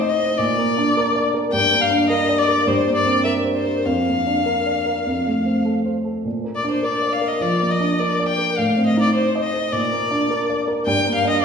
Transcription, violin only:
0.00 0.10 C5 medium
0.09 0.39 D#5 medium
0.37 1.24 D5 medium
1.53 1.83 G5 medium
1.81 2.08 F5 medium
2.09 2.40 D#5 medium
2.38 2.69 D5 medium
2.67 2.95 C5 medium
2.95 3.24 D5 medium
3.24 3.32 E5 medium
3.55 3.87 C5 soft
3.86 5.65 F5 medium
6.55 6.69 D5 soft
6.71 6.85 C5 medium
6.84 7.14 D5 medium
7.12 7.30 F5 medium
7.28 7.43 D#5 soft
7.42 7.72 D5 medium
7.71 8.01 D#5 medium
7.99 8.28 D5 medium
8.28 8.59 G5 medium
8.57 8.86 F5 soft
8.86 9.01 D#5 medium
9.02 9.14 D5 medium
9.15 9.43 C5 medium
9.44 9.74 D#5 medium
9.73 10.58 D5 medium
10.86 11.13 G5 medium
11.15 11.29 F5 medium
11.29 11.42 D#5 medium

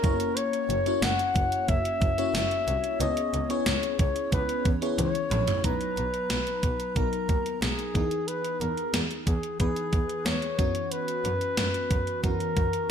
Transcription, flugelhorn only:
0.00 0.39 A#4 loud
0.37 1.04 C#5 loud
1.03 1.71 F#5 loud
1.69 3.00 E5 loud
3.01 3.52 D#5 loud
3.51 3.99 C#5 medium
4.00 4.30 C#5 medium
4.33 4.69 B4 loud
4.99 5.66 C#5 loud
5.65 6.98 B4 loud
6.96 7.61 A#4 medium
7.62 8.29 G#4 medium
8.28 8.62 B4 loud
8.61 9.00 A#4 medium
9.27 9.57 G#4 medium
9.60 10.27 G#4 medium
10.26 10.93 C#5 medium
10.92 12.23 B4 loud
12.24 12.90 A#4 loud

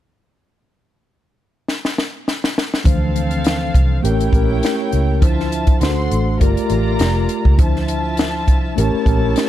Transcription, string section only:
2.84 4.01 C4 medium
2.84 4.01 A4 medium
2.84 4.01 F5 medium
4.03 5.19 E4 medium
4.03 5.19 C#5 medium
4.03 5.19 G5 medium
5.22 5.80 F4 medium
5.22 5.80 E5 medium
5.22 5.80 A5 medium
5.81 6.39 A4 medium
5.81 6.39 F#5 medium
5.81 6.39 C6 medium
6.41 7.56 F4 medium
6.41 7.56 D5 medium
6.41 7.56 A#5 medium
7.60 8.75 F4 medium
7.60 8.75 E5 medium
7.60 8.75 A5 medium
8.77 9.48 E4 medium
8.77 9.48 C#5 medium
8.77 9.48 A5 medium

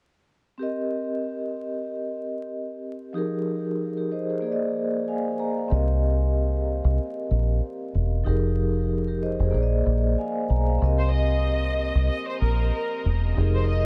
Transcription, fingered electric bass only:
5.71 6.80 C2 loud
6.84 6.97 C2 medium
7.31 7.59 A#1 medium
7.94 8.23 E1 loud
8.26 9.35 F1 loud
9.39 9.52 F1 medium
9.54 9.82 A#1 loud
9.86 10.14 A#1 medium
10.50 10.78 B1 medium
10.82 11.91 C2 loud
11.95 12.08 C2 medium
12.41 12.70 A#1 medium
13.05 13.34 E1 medium
13.37 13.85 F1 loud

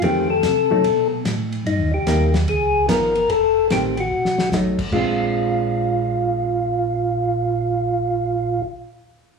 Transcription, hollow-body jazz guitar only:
0.04 0.28 D#3 medium
0.04 0.28 A3 medium
0.04 0.28 C4 medium
0.71 0.83 F#3 medium
0.71 0.83 A3 medium
0.71 0.84 D#4 medium
2.07 2.31 G3 medium
2.07 2.32 A#3 medium
2.07 2.32 D#4 medium
2.88 3.13 F3 medium
2.88 3.13 B3 medium
2.88 3.13 D#4 medium
3.71 3.95 D#3 medium
3.71 3.95 A3 medium
3.71 3.96 C4 medium
4.53 4.77 F#3 soft
4.53 4.77 A3 medium
4.53 4.77 D#4 medium
4.93 8.65 G#3 medium
4.93 8.67 C4 soft
4.93 8.68 D4 medium

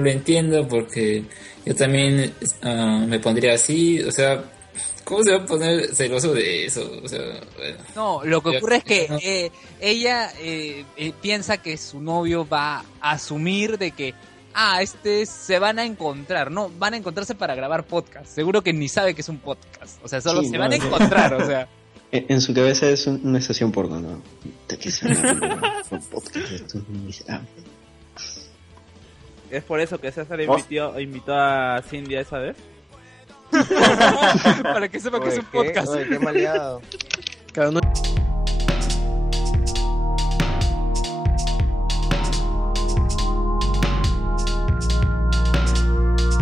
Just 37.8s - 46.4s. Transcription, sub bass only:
37.83 39.10 D#1 loud
39.11 39.74 D#1 loud
39.76 40.60 D#1 loud
40.61 41.03 D#1 loud
41.25 42.53 D#1 loud
42.54 43.17 D#1 loud
43.18 43.60 D#1 loud
43.61 44.24 F#1 loud
44.25 44.67 D#1 loud
44.68 45.95 A#1 loud
45.97 46.41 A#1 loud

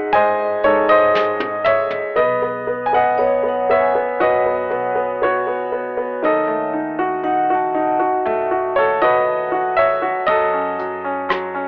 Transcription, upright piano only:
0.00 0.13 G#3 medium
0.00 2.19 D#4 medium
0.00 2.18 G#4 medium
0.00 0.15 C5 medium
0.00 0.14 D#5 medium
0.00 1.65 E5 medium
0.00 0.15 F#5 loud
0.13 1.12 G#3 medium
0.13 0.90 C5 medium
0.13 0.88 D#5 medium
0.13 1.61 G#5 medium
0.64 2.13 D#3 medium
0.64 0.88 A4 medium
0.64 0.90 C#5 medium
0.89 1.62 C5 medium
0.89 1.68 D#5 medium
1.14 2.13 G#3 medium
1.65 2.14 C#5 medium
1.65 2.12 E5 medium
2.16 2.41 B3 medium
2.16 2.83 B4 medium
2.16 2.88 D#5 medium
2.42 2.66 B3 soft
2.67 2.91 B3 soft
2.86 2.93 G#5 medium
2.93 3.17 B3 soft
2.93 3.66 D#5 medium
2.93 3.72 F#5 medium
3.19 3.42 B3 soft
3.43 3.68 B3 soft
3.70 3.94 B3 soft
3.70 4.18 C#5 medium
3.70 4.22 E5 medium
3.95 4.45 B3 soft
4.20 5.23 F#4 medium
4.20 5.19 B4 medium
4.20 5.25 D#5 medium
4.46 4.69 B3 soft
4.70 4.94 B3 soft
4.95 5.20 B3 soft
5.22 5.45 B3 soft
5.22 6.20 F#4 medium
5.22 6.26 C#5 medium
5.47 5.71 B3 soft
5.72 5.96 B3 soft
5.97 6.22 B3 soft
6.22 10.24 D#3 medium
6.22 7.21 A4 medium
6.22 7.21 D#5 medium
6.48 8.24 A3 soft
6.73 7.22 D#4 soft
6.99 7.49 F#4 medium
7.23 7.73 D#4 soft
7.50 7.98 F#4 medium
7.74 9.73 D#4 medium
7.99 8.50 F#4 soft
8.25 10.24 A3 medium
8.51 9.00 F#4 soft
8.76 9.01 A4 medium
8.76 9.02 C#5 medium
9.02 9.50 F#4 medium
9.02 9.75 B4 medium
9.02 9.74 D#5 medium
9.52 10.01 F#4 soft
9.77 10.25 C#5 medium
9.77 10.29 E5 medium
10.02 10.27 F#4 medium
10.27 10.77 F#3 medium
10.27 11.68 A4 medium
10.27 11.68 D#5 medium
10.53 11.03 C#4 soft
10.79 11.27 F#3 soft
11.04 11.53 C#4 soft
11.29 11.68 F#3 medium
11.54 11.68 C#4 medium

